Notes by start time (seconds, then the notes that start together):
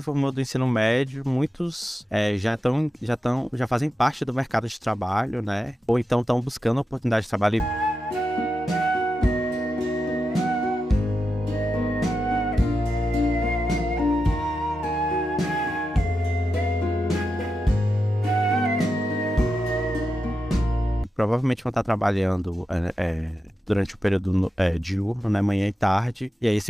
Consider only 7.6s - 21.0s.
Already playing: D#2 D#3 A#3 G#5
8.11 F#4 F#5, ride
8.37 A#3 D#4
8.68 F#5, snare, ride
8.94 F#4
9.21 D#2 D#3 B3 D#4 F#4 D#5, kick, ride
9.52 ride
9.78 F#4 D#5, ride
10.07 B3 D#4
10.35 F#5, snare, ride
10.63 F#4
10.90 G#1 G#2 D#3 G#4, kick, ride
11.47 D#4 D#5, ride
11.74 D#3 B3
12.02 F#5, snare, ride
12.32 D#4
12.53 D#5
12.57 A#1 A#2 D3 F3 A#3 F5, kick, ride
12.61 D4 F4
12.85 ride
13.13 D4, ride
13.42 F3 A#3
13.69 snare, ride
13.98 D4 A#5
14.25 D#2 D#3 F#3, kick, ride
14.83 A#4 G#5, ride
15.10 D#4 F#4
15.38 C#3 G#5, snare, ride
15.67 D#3
15.94 F2 B2 F5, kick, ride
15.98 G#3
16.24 ride
16.53 B4 F5, ride
16.81 G#3 F4
17.10 G#5, snare, ride
17.39 B4 G#5
17.67 G#2 G#4 A#4, kick, ride
18.23 D#4 F#5, ride
18.51 D#3 B3
18.65 F5
18.79 D#5, snare, ride
19.10 D#4
19.36 A#1 A#2 D#3 A#3 D#4 F#4, kick, ride
19.66 ride
19.94 D#4, ride
20.23 D#3 A#3
20.51 A#1 A#2 D3 F4, snare, ride